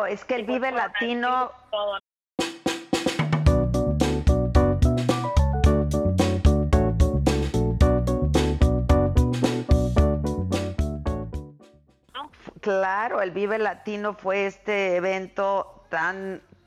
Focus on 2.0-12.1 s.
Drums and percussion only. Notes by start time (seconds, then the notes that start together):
2.39 snare
2.66 snare
2.93 snare
3.06 snare
3.19 mid tom
3.33 mid tom
3.46 kick, closed hi-hat
3.74 closed hi-hat
4.00 snare, closed hi-hat
4.27 kick, closed hi-hat
4.54 kick, closed hi-hat
4.82 kick, closed hi-hat
4.96 snare
5.08 snare, closed hi-hat
5.36 kick, closed hi-hat
5.64 kick, closed hi-hat
5.91 closed hi-hat
6.18 snare, closed hi-hat
6.45 kick, closed hi-hat
6.72 kick, closed hi-hat
7.00 kick, closed hi-hat
7.26 snare, closed hi-hat
7.41 snare
7.54 closed hi-hat
7.80 kick, closed hi-hat
8.07 closed hi-hat
8.34 snare, closed hi-hat
8.62 kick, closed hi-hat
8.89 kick, closed hi-hat
9.17 kick, closed hi-hat
9.32 snare
9.44 snare, closed hi-hat
9.71 kick, open hi-hat
9.98 kick, closed hi-hat
10.26 closed hi-hat
10.52 snare, closed hi-hat
10.79 kick, closed hi-hat
11.07 kick, closed hi-hat
11.34 kick, closed hi-hat
11.62 snare
11.89 snare
12.03 snare